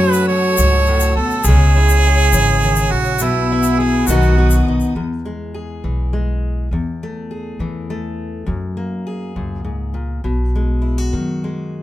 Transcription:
0.00 0.53 F#2 loud
0.00 0.58 F#2 medium
0.00 1.42 F#3 medium
0.00 1.43 A3 medium
0.00 0.30 C#4 medium
0.00 1.42 F#4 medium
0.00 1.43 A4 medium
0.00 0.12 C#5 loud
0.00 1.44 F#5 medium
0.00 4.03 E6 medium
0.12 0.24 B4 loud
0.12 shaker medium
0.28 1.43 C#4 medium
0.28 1.17 C#5 loud
0.57 1.13 C#2 loud
0.57 0.88 G#2 medium
0.57 shaker loud
0.86 1.16 A2 medium
0.86 shaker soft
1.00 shaker medium
1.16 1.46 D2 medium
1.16 1.45 B2 medium
1.16 1.47 A4 medium
1.30 shaker soft
1.44 2.28 C#2 loud
1.44 2.89 C#3 medium
1.44 2.93 G#4 loud
1.44 3.19 C#5 medium
1.44 3.19 G#5 medium
1.44 shaker loud
1.48 3.18 G#3 medium
1.76 3.50 E4 medium
1.89 shaker medium
2.07 3.18 C#4 medium
2.32 2.88 G#1 loud
2.32 2.62 E3 medium
2.32 shaker loud
2.62 2.92 D#3 medium
2.62 shaker soft
2.76 shaker medium
2.91 3.21 A#1 medium
2.91 3.20 C#3 medium
2.91 3.24 F#4 medium
3.05 shaker soft
3.19 4.04 B1 loud
3.19 4.05 B2 medium
3.19 4.05 B3 medium
3.19 3.81 E4 medium
3.19 4.93 B4 medium
3.19 4.06 F#5 medium
3.19 shaker medium
3.52 3.79 E4 medium
3.63 shaker medium
3.80 4.08 E4 medium
3.80 4.08 G#4 medium
4.07 4.63 B1 loud
4.07 4.92 B2 medium
4.07 4.92 D#3 medium
4.07 4.93 B3 medium
4.07 4.67 D#4 medium
4.07 4.66 F#4 medium
4.07 4.37 F#4 medium
4.07 4.94 F#5 medium
4.07 4.94 D#6 medium
4.07 shaker medium
4.22 shaker soft
4.38 4.92 F#4 medium
4.50 shaker medium
4.68 4.93 D#4 medium
4.80 shaker soft
4.95 5.79 E2 medium
4.95 6.71 E2 medium
5.25 6.12 G#3 soft
5.54 6.68 G#4 soft
5.84 6.68 B1 medium
5.84 6.68 E3 medium
6.13 6.68 G#3 medium
6.71 7.55 E2 medium
6.71 8.46 E2 medium
7.03 7.89 A3 soft
7.31 8.44 G#4 soft
7.59 8.43 E2 medium
7.59 8.44 E3 medium
7.90 8.45 A3 medium
8.46 9.35 F#2 medium
8.46 9.32 F#2 medium
8.77 10.20 A#3 soft
9.07 10.21 G#4 soft
9.36 10.20 C#2 medium
9.36 9.64 F#2 medium
9.64 9.94 G#2 medium
9.94 10.24 A#2 soft
10.24 11.09 B1 medium
10.24 11.12 B2 medium
10.55 11.43 G#3 soft
10.82 10.98 E4 soft
10.98 11.82 F#4 soft
11.13 11.82 F#2 medium
11.13 11.82 D#3 medium
11.44 11.82 G#3 soft

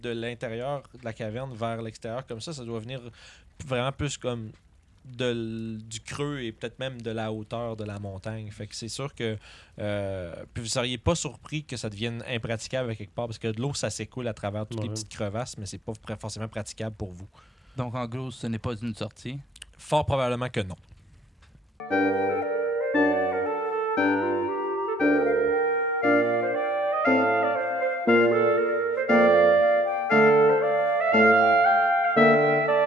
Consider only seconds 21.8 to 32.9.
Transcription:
21.90 22.34 G2 medium
21.90 22.09 D4 medium
21.90 22.31 A#4 medium
21.90 22.44 G5 medium
21.90 22.09 G5 medium
22.30 22.43 A4 medium
22.41 22.83 A#4 medium
22.41 22.95 D5 medium
22.81 22.95 C5 medium
22.94 23.38 F#2 medium
22.94 23.13 D4 medium
22.94 23.34 D5 medium
22.94 23.48 F#5 medium
22.94 23.13 A5 soft
23.32 23.47 A#4 medium
23.46 23.70 A4 medium
23.46 23.96 A5 medium
23.71 23.97 A4 medium
23.97 24.40 G2 medium
23.97 24.24 D4 medium
23.97 24.15 D4 medium
23.97 24.15 G5 medium
23.97 24.98 A#5 medium
24.22 24.50 F4 medium
24.48 24.87 G4 medium
24.88 24.93 A4 medium
25.00 25.43 D2 medium
25.00 25.19 D4 medium
25.00 26.01 A#4 medium
25.00 25.18 G5 medium
25.00 25.25 G5 medium
25.26 25.32 F5 medium
25.51 26.02 G5 medium
26.02 26.47 A#2 medium
26.02 26.22 D4 medium
26.02 26.41 D5 medium
26.02 26.21 F5 medium
26.02 26.54 F5 medium
26.43 26.56 C5 medium
26.55 26.95 D5 medium
26.55 27.05 G5 medium
26.93 27.07 D#5 medium
27.05 27.49 A2 medium
27.05 27.24 C4 medium
27.05 27.23 F5 medium
27.05 27.45 F5 medium
27.05 27.56 A5 medium
27.43 27.57 D5 medium
27.56 27.81 C5 medium
27.56 28.08 F5 medium
27.82 27.93 C5 medium
28.07 28.50 A#2 medium
28.07 28.25 A#3 medium
28.07 28.34 F4 medium
28.07 28.81 D5 medium
28.07 28.26 F5 medium
28.32 28.59 A4 medium
28.57 28.97 A#4 medium
28.97 29.03 C5 medium
29.09 29.52 F2 medium
29.09 29.27 A#3 medium
29.09 29.83 D5 loud
29.09 29.27 F5 medium
29.09 29.36 G5 medium
29.34 29.60 F5 medium
29.60 29.84 F5 medium
29.85 30.12 G5 medium
30.10 30.54 D3 medium
30.10 30.30 A3 medium
30.10 30.51 A4 medium
30.10 30.29 F5 medium
30.10 30.61 A5 medium
30.49 30.64 C5 medium
30.62 31.03 D5 medium
30.62 31.12 F5 medium
31.01 31.14 E5 loud
31.13 31.56 A2 medium
31.13 31.32 A3 medium
31.13 31.67 F5 loud
31.13 31.31 F5 medium
31.13 31.19 A5 medium
31.39 31.65 G5 medium
31.65 32.16 F5 medium
31.65 32.06 G5 medium
32.04 32.16 F5 medium
32.16 32.59 D3 medium
32.16 32.35 A#3 medium
32.16 32.67 E5 medium
32.16 32.35 E5 medium
32.16 32.67 G5 medium
32.67 32.87 D5 medium
32.67 32.87 A5 medium

